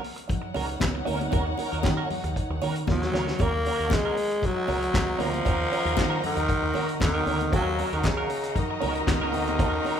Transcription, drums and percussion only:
0.04 open hi-hat
0.17 closed hi-hat
0.29 kick, closed hi-hat, low conga
0.55 open hi-hat, muted conga
0.69 closed hi-hat
0.80 kick, snare, clap, closed hi-hat, high conga
1.06 open hi-hat, high conga
1.21 closed hi-hat, high conga
1.32 kick, closed hi-hat, muted conga
1.57 open hi-hat, muted conga
1.73 closed hi-hat
1.83 kick, snare, clap, closed hi-hat, high conga
2.10 open hi-hat, low conga
2.24 closed hi-hat
2.36 kick, closed hi-hat
2.62 open hi-hat, muted conga
2.76 closed hi-hat
2.87 kick, snare, high conga
3.02 snare
3.13 snare, high conga
3.28 snare
3.39 kick, closed hi-hat, muted conga
3.66 open hi-hat
3.80 closed hi-hat
3.90 kick, snare, clap, closed hi-hat, high conga
4.17 open hi-hat
4.31 closed hi-hat
4.42 kick, closed hi-hat, low conga
4.68 open hi-hat, muted conga
4.82 closed hi-hat
4.94 kick, snare, clap, closed hi-hat, high conga
5.20 open hi-hat, high conga
5.34 closed hi-hat, high conga
5.45 kick, closed hi-hat, muted conga
5.72 open hi-hat
5.87 closed hi-hat
5.97 kick, snare, clap, closed hi-hat, high conga
6.23 open hi-hat, low conga
6.37 closed hi-hat
6.49 kick, closed hi-hat
6.74 open hi-hat, muted conga
6.89 closed hi-hat
7.00 kick, snare, clap, closed hi-hat, high conga
7.26 open hi-hat, high conga
7.41 closed hi-hat, high conga
7.53 kick, closed hi-hat, muted conga
7.79 open hi-hat, muted conga
7.93 closed hi-hat
8.03 kick, snare, clap, closed hi-hat, high conga
8.30 open hi-hat
8.44 closed hi-hat
8.56 kick, closed hi-hat, low conga
8.81 open hi-hat, muted conga
8.95 closed hi-hat
9.07 kick, snare, clap, closed hi-hat, high conga
9.33 open hi-hat, high conga
9.48 closed hi-hat, high conga
9.59 kick, closed hi-hat, muted conga
9.85 open hi-hat, muted conga

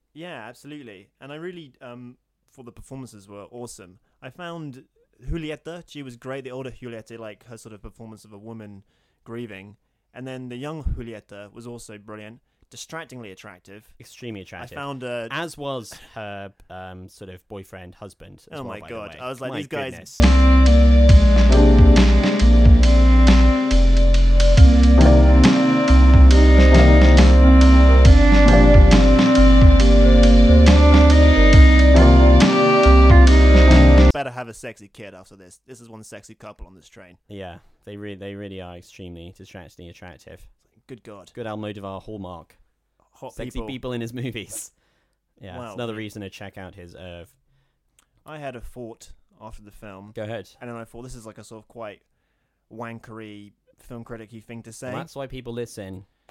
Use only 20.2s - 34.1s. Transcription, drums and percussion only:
20.22 snare, open hi-hat
20.66 ride
21.09 kick, ride
21.36 snare
21.52 ride
21.79 kick
21.96 snare, ride
22.24 snare
22.39 ride
22.65 kick
22.83 ride
23.27 snare, ride
23.71 ride
23.97 ride
24.14 ride
24.40 ride
24.57 kick, ride
24.83 ride
25.01 ride
25.44 snare, ride
25.88 ride
26.14 kick
26.31 ride
26.58 snare
26.74 snare, ride
27.01 snare
27.17 snare, open hi-hat
27.61 ride
28.05 kick, ride
28.32 snare
28.48 ride
28.74 kick
28.91 snare, ride
29.19 snare
29.35 ride
29.62 kick
29.80 ride
30.23 ride
30.66 snare, ride
30.94 snare
31.10 ride
31.53 kick, ride
31.79 ride
31.96 ride
32.40 snare, ride
32.83 ride
33.10 kick
33.27 ride
33.54 snare
33.71 snare, ride
33.98 snare

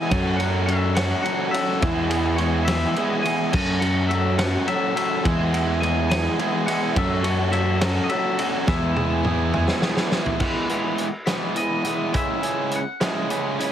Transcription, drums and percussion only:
0.11 kick, ride
0.40 ride
0.68 ride
0.97 snare, ride
1.26 ride
1.54 ride
1.82 kick, ride
2.11 ride
2.38 ride
2.68 snare, ride
2.96 ride
3.25 ride
3.53 kick, crash
3.82 ride
4.11 ride
4.39 snare, ride
4.68 ride
4.97 ride
5.25 kick, ride
5.54 ride
5.83 ride
6.11 snare, ride
6.39 ride
6.68 ride
6.96 kick, ride
7.24 ride
7.53 ride
7.81 snare, ride
8.09 ride
8.39 ride
8.67 kick, snare
8.96 high tom
9.25 mid tom
9.54 mid tom
9.68 snare
9.82 snare
9.97 snare
10.12 snare
10.26 floor tom
10.40 kick, crash
10.69 closed hi-hat
10.98 closed hi-hat
11.27 snare, closed hi-hat
11.56 closed hi-hat
11.85 closed hi-hat
12.14 kick, closed hi-hat
12.43 closed hi-hat
12.71 closed hi-hat
13.01 snare, closed hi-hat
13.30 closed hi-hat
13.60 closed hi-hat

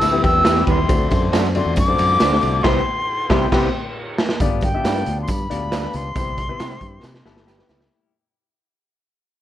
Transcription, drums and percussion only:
0.01 ride, tambourine, muted conga, high conga
0.24 kick, ride, tambourine
0.37 high conga
0.45 snare, ride, tambourine
0.56 snare, ride, high conga
0.67 kick, ride, tambourine, low conga
0.89 kick, ride, tambourine, muted conga
1.02 muted conga
1.11 kick, ride, tambourine
1.33 snare, ride, tambourine, high conga
1.44 snare, muted conga, high conga
1.55 ride, tambourine, low conga
1.76 kick, ride, tambourine, muted conga, high conga
1.88 muted conga
1.98 ride, tambourine
2.10 high conga
2.19 snare, ride, tambourine, muted conga
2.30 snare, muted conga, high conga
2.41 ride, tambourine, low conga
2.64 kick, snare, crash
3.30 kick, snare
3.52 kick, snare, crash
4.18 snare
4.29 snare
4.40 kick, closed hi-hat, tambourine, low conga
4.50 high conga
4.61 kick, closed hi-hat, tambourine
4.84 snare, closed hi-hat, tambourine, muted conga, high conga
4.95 closed hi-hat, high conga
5.05 closed hi-hat, tambourine, low conga
5.27 kick, closed hi-hat, tambourine, high conga
5.39 muted conga
5.51 closed hi-hat, tambourine
5.62 high conga
5.72 snare, closed hi-hat, tambourine
5.84 muted conga, high conga
5.93 closed hi-hat, tambourine, low conga
6.15 kick, closed hi-hat, tambourine, muted conga, low conga
6.27 muted conga, high conga
6.37 kick, closed hi-hat, tambourine
6.59 snare, closed hi-hat, tambourine, high conga
6.70 snare, closed hi-hat, muted conga, high conga
6.81 kick, closed hi-hat, tambourine, low conga
7.03 snare, tambourine, muted conga, high conga
7.15 snare
7.26 snare, tambourine
7.37 snare, high conga
7.48 snare, tambourine
7.59 snare, high conga
7.69 snare, tambourine, low conga
7.81 snare

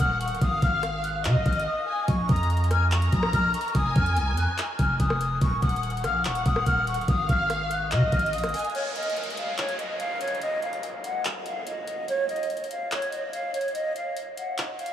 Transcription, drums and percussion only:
0.21 closed hi-hat
0.28 closed hi-hat
0.35 closed hi-hat
0.41 kick, closed hi-hat
0.62 kick, closed hi-hat
0.83 cross-stick, closed hi-hat
1.04 closed hi-hat
1.25 clap, closed hi-hat
1.46 kick, closed hi-hat
1.53 closed hi-hat
1.60 closed hi-hat
2.08 kick, closed hi-hat
2.29 kick, closed hi-hat
2.36 closed hi-hat
2.43 closed hi-hat
2.50 closed hi-hat
2.57 closed hi-hat
2.64 closed hi-hat
2.71 cross-stick, closed hi-hat
2.92 clap, closed hi-hat
3.02 closed hi-hat
3.12 kick, closed hi-hat
3.23 cross-stick
3.33 kick, closed hi-hat
3.54 closed hi-hat
3.61 closed hi-hat
3.68 closed hi-hat
3.75 kick, closed hi-hat
3.96 kick, closed hi-hat
4.06 closed hi-hat
4.17 closed hi-hat
4.37 closed hi-hat
4.58 clap, closed hi-hat
4.79 kick, closed hi-hat
5.00 kick, closed hi-hat
5.10 cross-stick
5.21 closed hi-hat
5.41 kick, closed hi-hat
5.62 kick, closed hi-hat
5.69 closed hi-hat
5.76 closed hi-hat
5.83 closed hi-hat
5.90 closed hi-hat
5.97 closed hi-hat
6.04 cross-stick, closed hi-hat
6.25 clap, closed hi-hat
6.35 closed hi-hat
6.46 kick, closed hi-hat
6.56 cross-stick
6.66 kick, closed hi-hat
6.87 closed hi-hat
6.94 closed hi-hat
7.01 closed hi-hat
7.08 kick, closed hi-hat
7.29 kick, closed hi-hat
7.50 cross-stick, closed hi-hat
7.71 closed hi-hat
7.91 clap, closed hi-hat
8.12 kick, closed hi-hat
8.19 closed hi-hat
8.26 closed hi-hat
8.33 closed hi-hat
8.38 closed hi-hat
8.44 cross-stick, closed hi-hat
8.49 closed hi-hat
8.54 closed hi-hat, open hi-hat
8.59 closed hi-hat
8.64 closed hi-hat
8.70 closed hi-hat
8.75 closed hi-hat
8.96 closed hi-hat
9.03 closed hi-hat
9.10 closed hi-hat
9.17 closed hi-hat
9.23 closed hi-hat
9.30 closed hi-hat
9.37 closed hi-hat
9.58 clap, closed hi-hat
9.69 closed hi-hat
9.79 closed hi-hat
10.00 closed hi-hat
10.21 closed hi-hat
10.28 closed hi-hat
10.35 closed hi-hat
10.42 closed hi-hat
10.62 closed hi-hat
10.73 closed hi-hat
10.83 closed hi-hat
11.04 closed hi-hat
11.25 clap, closed hi-hat
11.46 closed hi-hat
11.67 closed hi-hat
11.88 closed hi-hat
12.08 closed hi-hat
12.29 closed hi-hat
12.36 closed hi-hat
12.43 closed hi-hat
12.50 closed hi-hat
12.57 closed hi-hat
12.64 closed hi-hat
12.71 closed hi-hat
12.92 clap, closed hi-hat
13.02 closed hi-hat
13.12 closed hi-hat
13.33 closed hi-hat
13.54 closed hi-hat
13.61 closed hi-hat
13.68 closed hi-hat
13.75 closed hi-hat
13.96 closed hi-hat
14.17 closed hi-hat
14.37 closed hi-hat
14.58 clap, closed hi-hat
14.79 closed hi-hat
14.86 closed hi-hat

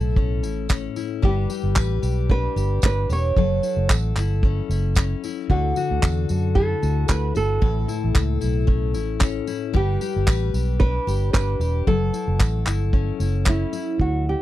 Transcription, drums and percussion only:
0.16 kick
0.44 tambourine
0.69 kick, clap, tambourine
0.96 tambourine
1.23 kick
1.50 tambourine
1.76 kick, clap, tambourine
2.03 tambourine
2.30 kick
2.57 tambourine
2.82 kick, clap, tambourine
3.10 tambourine
3.37 kick
3.63 tambourine
3.90 kick, clap, tambourine
4.16 clap, tambourine
4.43 kick
4.71 tambourine
4.95 kick, clap, tambourine
5.24 tambourine
5.50 kick
5.76 tambourine
6.03 kick, clap, tambourine
6.29 tambourine
6.56 kick
6.83 tambourine
7.08 kick, clap, tambourine
7.36 tambourine
7.62 kick
7.89 tambourine
8.15 kick, clap, tambourine
8.41 tambourine
8.68 kick
8.94 tambourine
9.21 kick, clap, tambourine
9.47 tambourine
9.74 kick
10.01 tambourine
10.27 kick, clap, tambourine
10.54 tambourine
10.81 kick
11.08 tambourine
11.33 kick, clap, tambourine
11.61 tambourine
11.87 kick
12.14 tambourine
12.40 kick, clap, tambourine
12.66 clap, tambourine
12.93 kick
13.20 tambourine
13.45 kick, clap, tambourine
13.73 tambourine
13.99 kick

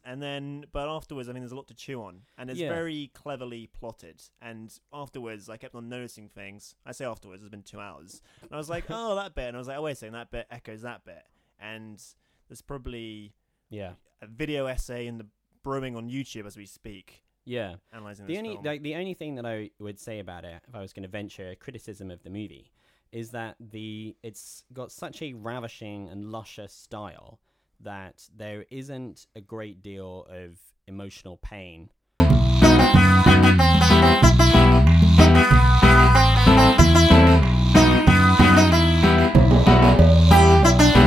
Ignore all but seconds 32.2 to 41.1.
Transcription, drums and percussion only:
32.30 low conga, long guiro
32.62 high conga, short guiro
32.78 short guiro
32.94 low conga, long guiro
33.26 high conga, low conga, short guiro
33.43 short guiro
33.58 long guiro
33.75 high conga
33.90 high conga, short guiro
34.07 short guiro
34.22 low conga, long guiro
34.54 high conga, short guiro
34.71 short guiro
34.87 high timbale, long guiro
35.02 high conga
35.18 high conga, high timbale, short guiro
35.35 high timbale, short guiro
35.51 low conga, high timbale, long guiro
35.83 high conga, high timbale, short guiro
35.99 high timbale, short guiro
36.15 high timbale, long guiro
36.47 high conga, high timbale, short guiro
36.63 high timbale, short guiro
36.79 low conga, high timbale, long guiro
37.11 high conga, high timbale, low timbale, short guiro
37.27 high timbale, short guiro
37.43 high timbale, long guiro
37.75 high conga, high timbale, short guiro
37.91 high timbale, short guiro
38.07 low conga, high timbale, long guiro
38.39 high conga, low conga, high timbale, low timbale, short guiro
38.55 high timbale, short guiro
38.71 high timbale, long guiro
39.03 high conga, high timbale, short guiro
39.18 high timbale, short guiro
39.35 low conga, high timbale, long guiro
39.51 low timbale
39.67 high conga, low timbale, short guiro
39.82 low timbale, short guiro
39.99 cowbell, high conga, long guiro
40.31 cowbell, high conga, short guiro
40.47 short guiro
40.63 cowbell, high conga, long guiro
40.95 cowbell, high conga, low timbale, short guiro

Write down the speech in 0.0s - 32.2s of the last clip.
and then, but afterwards, I mean, there's a lot to chew on. And it's Yeah. very cleverly plotted. And afterwards, I kept on noticing things. I say afterwards, it's been two hours. And I was like, oh, that bit. And I was like, oh, wait a second, that bit echoes that bit. And there's probably yeah a video essay in the brewing on YouTube as we speak, yeah analyzing the only film. like the only thing that I would say about it, if I was going to venture a criticism of the movie, is that the it's got such a ravishing and luscious style that there isn't a great deal of emotional pain